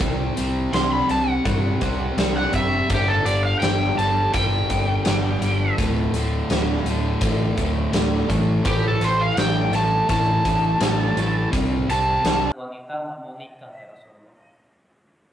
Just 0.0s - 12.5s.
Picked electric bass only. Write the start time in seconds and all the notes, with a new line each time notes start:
0.01 C2
0.39 C2
0.73 C2
1.10 C2
1.45 G2
1.82 C2
2.17 C2
2.54 F#1
2.90 G1
3.25 G1
3.62 G1
3.99 G1
4.35 G1
4.70 G1
5.07 G1
5.41 G1
5.79 D1
6.12 D1
6.50 D1
6.85 D1
7.22 A1
7.58 D1
7.93 D1
8.30 A1
8.66 A1
9.01 A1
9.37 A1
9.71 A1
10.09 A1
10.46 A1
10.81 A1
11.17 A1
11.53 C2
11.89 C2
12.24 C2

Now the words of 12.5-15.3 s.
wanita mau nikah ya Rasulullah."